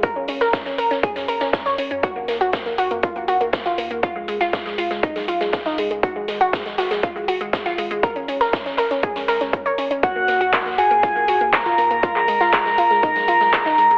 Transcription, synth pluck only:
X:1
M:4/4
L:1/16
Q:1/4=120
K:Gb
V:1 name="Synth pluck"
B D D B D D B D A D B D D d D D | G B, B, G B, B, G B, F B, G B, B, F B, B, | F A, A, F A, A, F A, E A, F A, A, E A, A, | G A, A, G A, A, G A, F A, G A, A, F A, A, |
B D D B D D B D A D B D D d D D | G B, B, G B, B, G B, F B, G B, B, F B, B, | F A, A, F A, A, F A, E A, F A, A, E A, A, |]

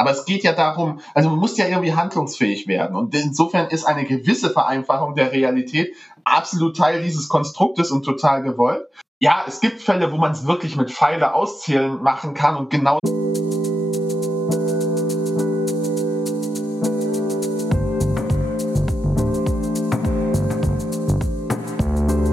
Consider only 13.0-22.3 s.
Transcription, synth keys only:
X:1
M:4/4
L:1/8
Q:"Swing 16ths" 1/4=103
K:G
V:1 name="Synth keys"
[E,A,DGB]4- [E,A,DGB] [E,A,DGB]3 | [E,A,DGB]4- [E,A,DGB] [E,A,DGB]3 | [E,A,DGc]4- [E,A,DGc] [E,A,DGc]3 | [E,A,DGc]4- [E,A,DGc] z2 [E,A,DGc] |]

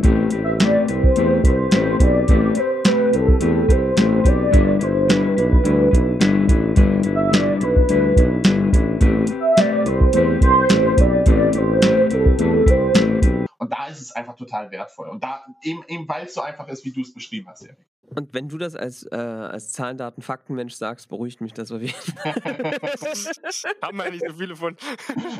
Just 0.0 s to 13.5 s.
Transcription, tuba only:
X:1
M:4/4
L:1/8
Q:"Swing 16ths" 1/4=107
K:Am
V:1 name="Tuba" clef=bass
A,,, A,,,2 C,, E,, C,, A,,, B,,, | A,,, z2 C,, E,, C,, A,,, B,,, | G,,, G,,,2 B,,, D,, B,,, G,,, A,,, | G,,, G,,,2 B,,, D,, B,,, G,,, A,,, |
A,,, z2 C,, E,, C,, A,,, B,,, | A,,, A,,,2 C,, E,, C,, A,,, B,,, |]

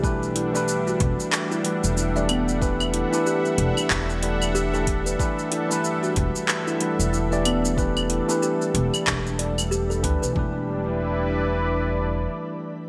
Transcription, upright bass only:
X:1
M:4/4
L:1/16
Q:"Swing 16ths" 1/4=93
K:Em
V:1 name="Upright bass" clef=bass
B,,,4- B,,, z E,,, z4 E,,,4- E,,,- | E,,,2 z4 E,,, z E,,,6- E,,, z | z6 E,,, z4 E,,,4- E,,,- | E,,,2 z4 E,,, z E,,,6 D,, B,,, |
E,,,12 z4 |]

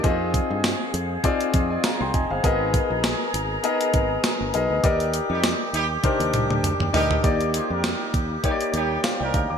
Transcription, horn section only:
X:1
M:4/4
L:1/16
Q:"Swing 16ths" 1/4=100
K:Eb
V:1 name="Horn section"
z16 | z16 | z3 [G,EG] z2 [G,EG] z6 z [G,EG]2 | z2 [FAc] [EGB]3 z2 [G,EG] z [G,EG]2 z [EGB]2 z |]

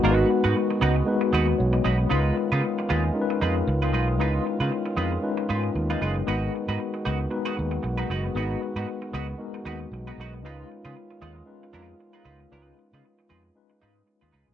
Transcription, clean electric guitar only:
X:1
M:4/4
L:1/16
Q:"Swing 16ths" 1/4=115
K:C#mix
V:1 name="Clean electric guitar"
[B,DFB]2 z [B,DFB] z2 [B,DFB]2 z2 [B,DFB]2 z2 [B,DFB]2 | [G,DEB]2 z [G,DEB] z2 [G,DEB]2 z2 [G,DEB]2 z [G,DEB] [G,DEB]2 | [G,DEB]2 z [G,DEB] z2 [G,DEB]2 z2 [G,DEB]2 z [G,DEB] [G,DEB]2 | [B,DFB]2 z [B,DFB] z2 [B,DFB]2 z [B,DFB]2 z2 [B,DFB] [B,DFB]2 |
[B,DFB]2 z [B,DFB] z2 [B,DFB]2 z2 [B,DFB]2 z [B,DFB] [B,DFB]2 | [G,DEB]2 z [G,DEB] z2 [G,DEB]2 z2 [G,DEB]2 z [G,DEB] [G,DEB]2 | [G,DEB]2 z [G,DEB] z2 [G,DEB]2 z2 [G,DEB]2 z [G,DEB] [G,DEB]2 |]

